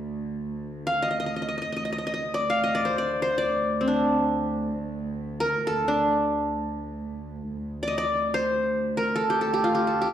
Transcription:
Already playing: D2 D5
0.87 F5
1.02 D#5
1.11 D#5
1.20 D#5
1.26 D#5
1.36 D#5
1.42 D#5
1.49 D#5
1.58 D#5
1.62 D#5
1.72 D2 D#5
1.76 D#5
1.85 D#5
1.93 D#5
1.98 D#5
2.07 D#5
2.14 D#5
2.34 D5
2.50 F5
2.64 D#5
2.75 D5
2.85 C5
2.98 D5
3.22 C5
3.38 D5
3.81 C4
3.88 D4
5.40 A#4
5.67 A4
5.88 D4
7.52 D2
7.83 D5
7.88 D#5
7.98 D5
8.34 C5
8.97 A#4
9.16 A4
9.30 G4
9.41 A4
9.54 G4
9.64 F4
9.75 G4
9.87 A4
10.01 G4

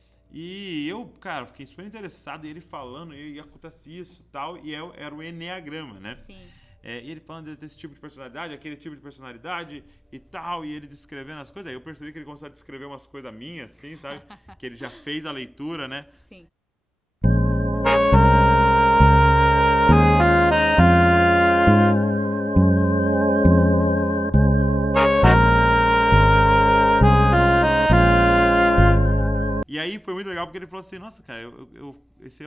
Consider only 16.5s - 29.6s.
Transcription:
17.24 A#1 G#3 C#4 C5
17.86 G#4 A#4 C#5
18.12 C2 A#4
19.00 C#2
19.89 D#2 G#4
20.21 F4
20.51 D#4
20.77 F2 G#3 C#4 F4 C5
21.67 G#2
22.56 F#2
23.45 F2
24.34 C#2 G#3 C#4 C5
24.96 G#4 A#4 C#5
25.23 A#1 D#4 F#4 A#4
26.12 G#1
27.01 C2 G#4
27.34 F4
27.63 D#4
27.90 A#1 G#3 C#4 F4 C5
28.78 G#1

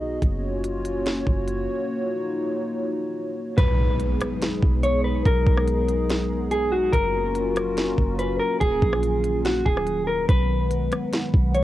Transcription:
Already playing: B1 B3 D#4 F#4 G#4 D#5
0.22 F#1 A#3 C#4 F4 F#4 C#5, kick, closed hi-hat
0.64 closed hi-hat
0.85 closed hi-hat
1.06 snare, closed hi-hat
1.27 F#1, kick
1.48 closed hi-hat
1.90 D#4 F4
3.58 B1 F#3 G#3 B3 D#4 G#4 B4, kick, closed hi-hat, impact
4.00 closed hi-hat
4.21 cross-stick, closed hi-hat
4.42 snare, closed hi-hat
4.62 B1, kick
4.83 C#5, closed hi-hat
5.04 B4
5.25 B1 A#4, kick, closed hi-hat
5.47 B1, kick
5.57 cross-stick
5.67 closed hi-hat
5.88 closed hi-hat
6.09 snare, closed hi-hat
6.51 G#4, closed hi-hat
6.72 F#4
6.93 F#1 F#3 A#3 C#4 F4 F#4 A#4, kick, closed hi-hat
7.35 closed hi-hat
7.56 cross-stick, closed hi-hat
7.77 snare, closed hi-hat
7.98 F#1, kick
8.19 B4, closed hi-hat
8.40 A#4
8.60 D#1 D#3 F4 G#4, kick, closed hi-hat
8.82 A#1, kick
8.93 cross-stick
9.03 closed hi-hat
9.24 closed hi-hat
9.45 F#4, snare, closed hi-hat
9.66 D#1 G#4, kick
9.77 cross-stick
9.87 closed hi-hat
10.07 A#4
10.29 B1 G#3 B3 B4 F#5, kick, closed hi-hat
10.71 closed hi-hat
10.92 cross-stick, closed hi-hat
11.13 snare, closed hi-hat
11.34 B1, kick
11.54 C#5, closed hi-hat

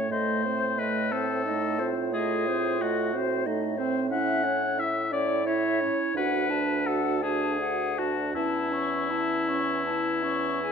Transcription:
Already playing: A3 C#4 C#5
0.10 A2 A3 C5 D#5
0.43 C4 C5
0.78 A3 B4 D#5
1.12 C4 A4 C5
1.45 A3 D#4 D#5
1.79 C4 F4 C5
2.14 A3 G#4 D#5
2.47 C4 C5
2.80 A3 F#4 D#5
3.13 C4 F#4 C5
3.46 A3 D#4 D#5
3.78 C4 C5
4.10 C#4 E4 E5 F#5
4.44 C#4 C#5
4.78 E4 E5
5.11 C#4 E4 C#5 D5
5.46 E4 C#5 E5
5.81 C#4 C#5
6.15 D2 D4 F#4 B4 F#5
6.50 D4 A5
6.85 F#4 A4 F#5
7.22 D4 F#4 G#4 A5
7.61 F#4 F#5
7.98 D4 F#4 A5
8.34 E2 C#4 E4 A5
8.73 C#4 C#6
9.11 E4 A5
9.48 C#4 C#6
9.86 E4 A5
10.23 C#4 C#6
10.62 G#4 G#5

